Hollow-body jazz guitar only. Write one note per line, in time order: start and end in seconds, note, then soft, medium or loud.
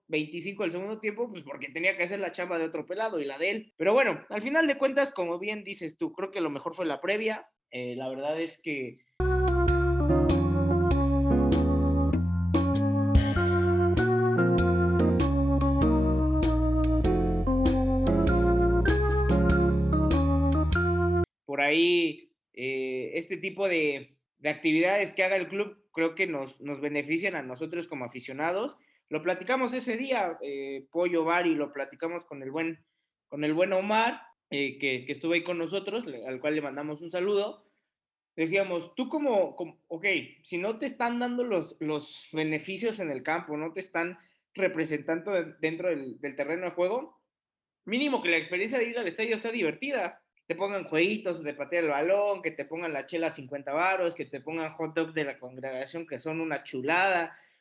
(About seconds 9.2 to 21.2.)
10.08 10.86 D#3 medium
10.08 10.87 C#4 medium
10.08 10.87 F4 medium
11.30 12.09 G#3 medium
11.30 12.09 B3 medium
11.30 12.09 F4 medium
14.37 14.94 F3 medium
14.37 14.95 A#3 medium
14.37 14.95 C4 medium
14.99 15.17 F3 medium
14.99 15.18 A#3 medium
14.99 15.18 C4 medium
15.81 16.18 F#3 soft
15.81 16.18 A#3 medium
15.81 16.18 D#4 medium
17.04 17.41 F3 soft
17.04 17.41 A3 medium
17.04 17.41 D#4 medium
17.04 17.41 F#4 medium
18.06 18.84 F3 medium
18.06 18.84 G#3 medium
18.06 18.84 C#4 medium
19.29 20.07 F3 medium
19.29 20.07 G#3 medium
19.29 20.08 C#4 medium